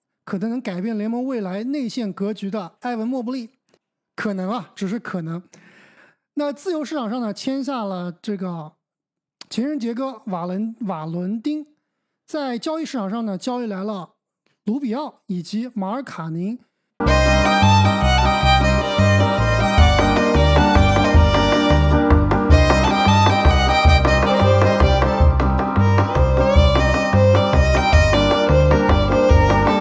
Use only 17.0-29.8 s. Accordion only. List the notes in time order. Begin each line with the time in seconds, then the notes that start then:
17.07 C5
17.45 D#5
17.64 D#5
17.85 D#5
18.03 D#5
18.19 F#5
18.25 D#5
18.44 D#5
18.66 C5
18.82 A#4
19.00 C5
19.22 A#4
19.40 C5
19.62 D#5
19.81 D5
20.00 D#5
20.17 C5
20.36 A#4
20.58 F#5
20.76 D5
21.03 C5
21.15 A#4
22.51 C5
22.84 F#5
22.89 D#5
23.07 D#5
23.30 D#5
23.47 D#5
23.68 D#5
23.89 D#5
24.09 C5
24.25 A4 A#4
24.34 A#4
24.43 G4
24.65 C5
24.83 G4
25.06 A4